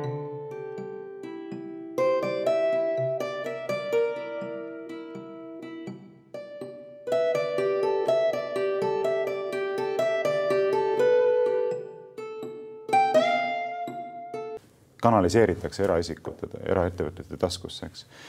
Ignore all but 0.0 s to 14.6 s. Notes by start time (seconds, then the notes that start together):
Already playing: C4 A4
0.04 C3
0.51 G4
0.78 G3
1.23 E4
1.52 G3
1.98 G4 C5
2.23 G3 D5
2.46 E5
2.72 E4
2.97 C3
3.20 D5
3.44 A#4 E5
3.69 G3 D5
3.93 A#4
4.16 E4
4.41 G3
4.89 E4
5.15 G3
5.62 E4
5.87 G3
6.34 D5
6.61 G4
7.07 B4
7.12 E5
7.34 D3 D5
7.58 G4
7.83 A4
8.07 G4 E5
8.33 D5
8.56 G4
8.81 G3 A4
9.04 E5
9.27 D5
9.52 G4
9.78 A4
9.99 G4 E5
10.25 D3 D5
10.50 G4
10.73 A4
10.97 G4 B4
11.46 G4
11.71 F3
12.18 A4
12.43 F4
12.89 A4
12.93 G5
13.14 C4 F5
13.87 F4
14.34 A4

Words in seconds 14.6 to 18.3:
kanaliseeritakse eraisikute, eraettevõtete taskusse, eks.